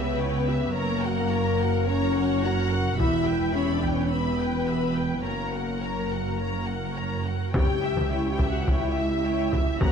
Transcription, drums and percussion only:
0, 0, Header, 1, 2, 480
1, 0, Start_track
1, 0, Tempo, 561798
1, 645, Time_signature, 4, 2, 24, 8
1, 4003, Tempo, 569801
1, 8408, End_track
2, 0, Start_track
2, 0, Title_t, "Taiko and cinematic ensemble drums"
2, 2560, Note_on_c, 9, 41, 61
2, 2646, Note_off_c, 9, 41, 0
2, 3278, Note_on_c, 9, 41, 32
2, 3363, Note_off_c, 9, 41, 0
2, 6409, Note_on_c, 9, 41, 87
2, 6493, Note_off_c, 9, 41, 0
2, 6771, Note_on_c, 9, 41, 62
2, 6855, Note_off_c, 9, 41, 0
2, 7126, Note_on_c, 9, 41, 72
2, 7210, Note_off_c, 9, 41, 0
2, 7366, Note_on_c, 9, 41, 65
2, 7450, Note_off_c, 9, 41, 0
2, 8082, Note_on_c, 9, 41, 69
2, 8166, Note_off_c, 9, 41, 0
2, 8319, Note_on_c, 9, 41, 87
2, 8403, Note_off_c, 9, 41, 0
2, 8408, End_track
0, 0, End_of_file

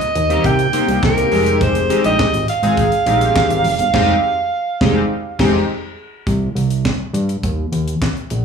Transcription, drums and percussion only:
0, 0, Header, 1, 2, 480
1, 0, Start_track
1, 0, Key_signature, -4, "minor"
1, 0, Tempo, 582524
1, 1327, Time_signature, 4, 2, 24, 8
1, 6957, End_track
2, 0, Start_track
2, 0, Title_t, "Drums"
2, 10, Note_on_c, 9, 42, 54
2, 93, Note_off_c, 9, 42, 0
2, 128, Note_on_c, 9, 42, 85
2, 210, Note_off_c, 9, 42, 0
2, 249, Note_on_c, 9, 42, 56
2, 331, Note_off_c, 9, 42, 0
2, 365, Note_on_c, 9, 42, 89
2, 366, Note_on_c, 9, 36, 104
2, 447, Note_off_c, 9, 42, 0
2, 448, Note_off_c, 9, 36, 0
2, 485, Note_on_c, 9, 42, 53
2, 568, Note_off_c, 9, 42, 0
2, 603, Note_on_c, 9, 42, 81
2, 686, Note_off_c, 9, 42, 0
2, 729, Note_on_c, 9, 42, 54
2, 811, Note_off_c, 9, 42, 0
2, 848, Note_on_c, 9, 36, 127
2, 852, Note_on_c, 9, 38, 113
2, 855, Note_on_c, 9, 39, 95
2, 930, Note_off_c, 9, 36, 0
2, 935, Note_off_c, 9, 38, 0
2, 937, Note_off_c, 9, 39, 0
2, 970, Note_on_c, 9, 42, 58
2, 1052, Note_off_c, 9, 42, 0
2, 1085, Note_on_c, 9, 46, 74
2, 1167, Note_off_c, 9, 46, 0
2, 1206, Note_on_c, 9, 42, 50
2, 1288, Note_off_c, 9, 42, 0
2, 1327, Note_on_c, 9, 36, 127
2, 1327, Note_on_c, 9, 42, 79
2, 1409, Note_off_c, 9, 36, 0
2, 1409, Note_off_c, 9, 42, 0
2, 1443, Note_on_c, 9, 42, 58
2, 1525, Note_off_c, 9, 42, 0
2, 1567, Note_on_c, 9, 42, 81
2, 1650, Note_off_c, 9, 42, 0
2, 1684, Note_on_c, 9, 42, 58
2, 1766, Note_off_c, 9, 42, 0
2, 1808, Note_on_c, 9, 36, 122
2, 1810, Note_on_c, 9, 38, 122
2, 1812, Note_on_c, 9, 39, 95
2, 1891, Note_off_c, 9, 36, 0
2, 1892, Note_off_c, 9, 38, 0
2, 1894, Note_off_c, 9, 39, 0
2, 1928, Note_on_c, 9, 42, 57
2, 2010, Note_off_c, 9, 42, 0
2, 2046, Note_on_c, 9, 42, 77
2, 2128, Note_off_c, 9, 42, 0
2, 2167, Note_on_c, 9, 42, 55
2, 2250, Note_off_c, 9, 42, 0
2, 2286, Note_on_c, 9, 36, 113
2, 2286, Note_on_c, 9, 42, 91
2, 2368, Note_off_c, 9, 42, 0
2, 2369, Note_off_c, 9, 36, 0
2, 2405, Note_on_c, 9, 42, 54
2, 2488, Note_off_c, 9, 42, 0
2, 2525, Note_on_c, 9, 42, 83
2, 2608, Note_off_c, 9, 42, 0
2, 2647, Note_on_c, 9, 42, 57
2, 2729, Note_off_c, 9, 42, 0
2, 2766, Note_on_c, 9, 36, 118
2, 2771, Note_on_c, 9, 38, 126
2, 2773, Note_on_c, 9, 39, 99
2, 2849, Note_off_c, 9, 36, 0
2, 2853, Note_off_c, 9, 38, 0
2, 2855, Note_off_c, 9, 39, 0
2, 2887, Note_on_c, 9, 42, 59
2, 2969, Note_off_c, 9, 42, 0
2, 3003, Note_on_c, 9, 46, 81
2, 3085, Note_off_c, 9, 46, 0
2, 3123, Note_on_c, 9, 42, 52
2, 3206, Note_off_c, 9, 42, 0
2, 3243, Note_on_c, 9, 49, 86
2, 3245, Note_on_c, 9, 36, 118
2, 3247, Note_on_c, 9, 38, 109
2, 3325, Note_off_c, 9, 49, 0
2, 3327, Note_off_c, 9, 36, 0
2, 3330, Note_off_c, 9, 38, 0
2, 3964, Note_on_c, 9, 36, 118
2, 3966, Note_on_c, 9, 38, 109
2, 4046, Note_off_c, 9, 36, 0
2, 4048, Note_off_c, 9, 38, 0
2, 4442, Note_on_c, 9, 49, 81
2, 4444, Note_on_c, 9, 36, 108
2, 4447, Note_on_c, 9, 38, 106
2, 4525, Note_off_c, 9, 49, 0
2, 4526, Note_off_c, 9, 36, 0
2, 4530, Note_off_c, 9, 38, 0
2, 5165, Note_on_c, 9, 36, 112
2, 5165, Note_on_c, 9, 42, 74
2, 5247, Note_off_c, 9, 36, 0
2, 5248, Note_off_c, 9, 42, 0
2, 5410, Note_on_c, 9, 42, 72
2, 5492, Note_off_c, 9, 42, 0
2, 5525, Note_on_c, 9, 42, 51
2, 5607, Note_off_c, 9, 42, 0
2, 5647, Note_on_c, 9, 36, 100
2, 5648, Note_on_c, 9, 38, 103
2, 5651, Note_on_c, 9, 39, 87
2, 5729, Note_off_c, 9, 36, 0
2, 5731, Note_off_c, 9, 38, 0
2, 5733, Note_off_c, 9, 39, 0
2, 5887, Note_on_c, 9, 42, 72
2, 5969, Note_off_c, 9, 42, 0
2, 6008, Note_on_c, 9, 42, 53
2, 6090, Note_off_c, 9, 42, 0
2, 6126, Note_on_c, 9, 36, 95
2, 6126, Note_on_c, 9, 42, 81
2, 6208, Note_off_c, 9, 36, 0
2, 6209, Note_off_c, 9, 42, 0
2, 6366, Note_on_c, 9, 42, 74
2, 6449, Note_off_c, 9, 42, 0
2, 6490, Note_on_c, 9, 42, 53
2, 6572, Note_off_c, 9, 42, 0
2, 6606, Note_on_c, 9, 36, 103
2, 6611, Note_on_c, 9, 38, 107
2, 6614, Note_on_c, 9, 39, 87
2, 6689, Note_off_c, 9, 36, 0
2, 6693, Note_off_c, 9, 38, 0
2, 6696, Note_off_c, 9, 39, 0
2, 6730, Note_on_c, 9, 42, 33
2, 6813, Note_off_c, 9, 42, 0
2, 6842, Note_on_c, 9, 42, 70
2, 6925, Note_off_c, 9, 42, 0
2, 6957, End_track
0, 0, End_of_file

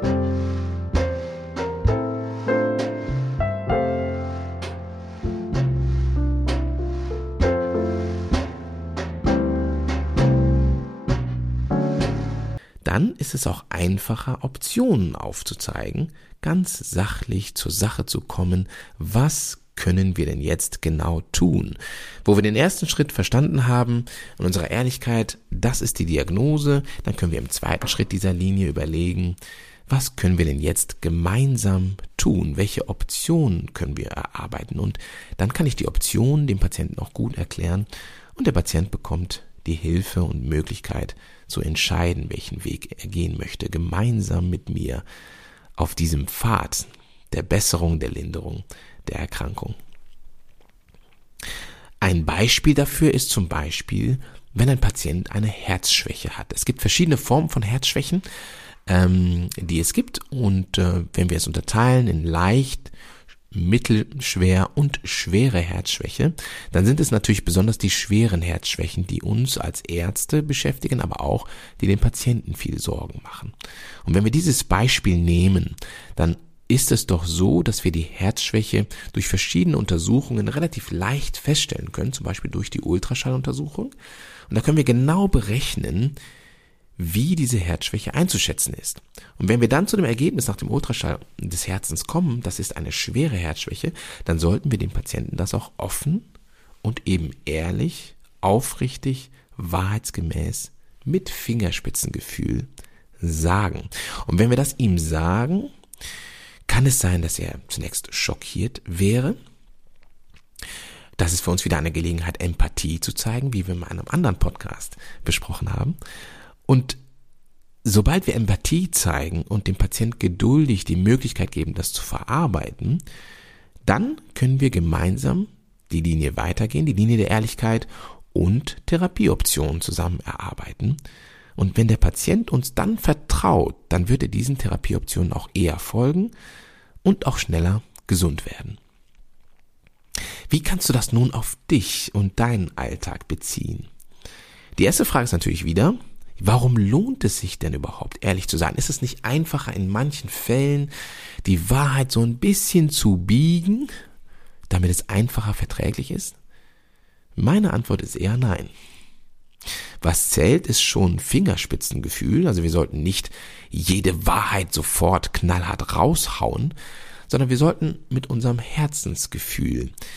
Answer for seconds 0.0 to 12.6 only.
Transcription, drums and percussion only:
0, 0, Header, 1, 2, 480
1, 0, Start_track
1, 0, Key_signature, -1, "major"
1, 0, Tempo, 923077
1, 12, Time_signature, 4, 2, 24, 8
1, 4812, Tempo, 911854
1, 6560, End_track
2, 0, Start_track
2, 0, Title_t, "Drums"
2, 18, Note_on_c, 9, 25, 33
2, 18, Note_on_c, 9, 38, 21
2, 70, Note_off_c, 9, 38, 0
2, 493, Note_off_c, 9, 25, 0
2, 493, Note_on_c, 9, 25, 28
2, 493, Note_on_c, 9, 38, 37
2, 493, Note_on_c, 9, 44, 36
2, 545, Note_off_c, 9, 38, 0
2, 545, Note_off_c, 9, 44, 0
2, 811, Note_on_c, 9, 38, 25
2, 863, Note_off_c, 9, 38, 0
2, 970, Note_off_c, 9, 25, 0
2, 970, Note_on_c, 9, 25, 33
2, 970, Note_on_c, 9, 38, 20
2, 1022, Note_off_c, 9, 38, 0
2, 1447, Note_off_c, 9, 25, 0
2, 1447, Note_on_c, 9, 25, 25
2, 1447, Note_on_c, 9, 38, 32
2, 1447, Note_on_c, 9, 44, 38
2, 1499, Note_off_c, 9, 38, 0
2, 1499, Note_off_c, 9, 44, 0
2, 1920, Note_off_c, 9, 25, 0
2, 1920, Note_on_c, 9, 25, 30
2, 2401, Note_off_c, 9, 25, 0
2, 2401, Note_on_c, 9, 25, 31
2, 2401, Note_on_c, 9, 38, 31
2, 2401, Note_on_c, 9, 44, 36
2, 2453, Note_off_c, 9, 38, 0
2, 2453, Note_off_c, 9, 44, 0
2, 2879, Note_off_c, 9, 25, 0
2, 2879, Note_on_c, 9, 25, 29
2, 2879, Note_on_c, 9, 38, 22
2, 2931, Note_off_c, 9, 38, 0
2, 3367, Note_off_c, 9, 25, 0
2, 3367, Note_on_c, 9, 25, 28
2, 3367, Note_on_c, 9, 38, 32
2, 3367, Note_on_c, 9, 44, 44
2, 3419, Note_off_c, 9, 38, 0
2, 3419, Note_off_c, 9, 44, 0
2, 3851, Note_off_c, 9, 25, 0
2, 3851, Note_on_c, 9, 25, 39
2, 3851, Note_on_c, 9, 38, 37
2, 3903, Note_off_c, 9, 38, 0
2, 4331, Note_on_c, 9, 38, 53
2, 4331, Note_on_c, 9, 44, 44
2, 4383, Note_off_c, 9, 38, 0
2, 4383, Note_off_c, 9, 44, 0
2, 4662, Note_on_c, 9, 38, 36
2, 4714, Note_off_c, 9, 38, 0
2, 4816, Note_off_c, 9, 25, 0
2, 4816, Note_on_c, 9, 25, 38
2, 4816, Note_on_c, 9, 38, 34
2, 4868, Note_off_c, 9, 38, 0
2, 5141, Note_on_c, 9, 38, 43
2, 5194, Note_off_c, 9, 38, 0
2, 5295, Note_on_c, 9, 38, 53
2, 5295, Note_on_c, 9, 44, 49
2, 5347, Note_off_c, 9, 38, 0
2, 5347, Note_off_c, 9, 44, 0
2, 5776, Note_off_c, 9, 25, 0
2, 5776, Note_on_c, 9, 25, 39
2, 5776, Note_on_c, 9, 38, 34
2, 5829, Note_off_c, 9, 38, 0
2, 6259, Note_on_c, 9, 38, 48
2, 6259, Note_on_c, 9, 44, 53
2, 6312, Note_off_c, 9, 38, 0
2, 6312, Note_off_c, 9, 44, 0
2, 6560, Note_off_c, 9, 25, 0
2, 6560, End_track
0, 0, End_of_file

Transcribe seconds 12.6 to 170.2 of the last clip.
dann ist es auch einfacher, Optionen aufzuzeigen, ganz sachlich zur Sache zu kommen, was können wir denn jetzt genau tun? Wo wir den ersten Schritt verstanden haben in unserer Ehrlichkeit, das ist die Diagnose, dann können wir im zweiten Schritt dieser Linie überlegen, was können wir denn jetzt gemeinsam tun? Welche Optionen können wir erarbeiten? Und dann kann ich die Optionen dem Patienten auch gut erklären und der Patient bekommt die Hilfe und Möglichkeit zu entscheiden, welchen Weg er gehen möchte, gemeinsam mit mir auf diesem Pfad der Besserung, der Linderung der Erkrankung. Ein Beispiel dafür ist zum Beispiel, wenn ein Patient eine Herzschwäche hat. Es gibt verschiedene Formen von Herzschwächen, ähm, die es gibt und äh, wenn wir es unterteilen in leicht, mittelschwer und schwere Herzschwäche, dann sind es natürlich besonders die schweren Herzschwächen, die uns als Ärzte beschäftigen, aber auch die den Patienten viel Sorgen machen. Und wenn wir dieses Beispiel nehmen, dann ist es doch so, dass wir die Herzschwäche durch verschiedene Untersuchungen relativ leicht feststellen können, zum Beispiel durch die Ultraschalluntersuchung. Und da können wir genau berechnen, wie diese Herzschwäche einzuschätzen ist. Und wenn wir dann zu dem Ergebnis nach dem Ultraschall des Herzens kommen, das ist eine schwere Herzschwäche, dann sollten wir dem Patienten das auch offen und eben ehrlich, aufrichtig, wahrheitsgemäß, mit Fingerspitzengefühl sagen. Und wenn wir das ihm sagen, kann es sein, dass er zunächst schockiert wäre. Das ist für uns wieder eine Gelegenheit, Empathie zu zeigen, wie wir in einem anderen Podcast besprochen haben. Und sobald wir Empathie zeigen und dem Patient geduldig die Möglichkeit geben, das zu verarbeiten, dann können wir gemeinsam die Linie weitergehen, die Linie der Ehrlichkeit und Therapieoptionen zusammen erarbeiten. Und wenn der Patient uns dann vertraut, dann wird er diesen Therapieoptionen auch eher folgen und auch schneller gesund werden. Wie kannst du das nun auf dich und deinen Alltag beziehen? Die erste Frage ist natürlich wieder, warum lohnt es sich denn überhaupt, ehrlich zu sein? Ist es nicht einfacher in manchen Fällen, die Wahrheit so ein bisschen zu biegen, damit es einfacher verträglich ist? Meine Antwort ist eher nein. Was zählt, ist schon Fingerspitzengefühl, also wir sollten nicht jede Wahrheit sofort knallhart raushauen, sondern wir sollten mit unserem Herzensgefühl,